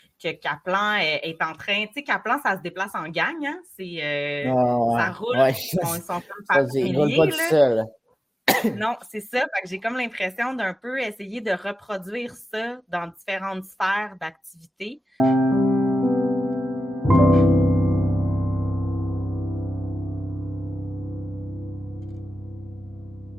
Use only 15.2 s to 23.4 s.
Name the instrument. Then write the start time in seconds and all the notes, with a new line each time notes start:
grand piano
Already playing: C3 E5 G5
15.51 G3
16.02 B3
17.04 C2 G2
17.10 E3 C4 C6
17.16 B3 D5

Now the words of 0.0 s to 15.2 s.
que Kaplan est, en train. Tu sais, Kaplan, ça se déplace en gang, hein? C'est, euh, ah, Ça roule. Ils sont, comme par milliers, pas seul. non, c'est ça. Fait que j'ai comme l'impression d'un peu essayer de reproduire ça dans différentes sphères d'activité.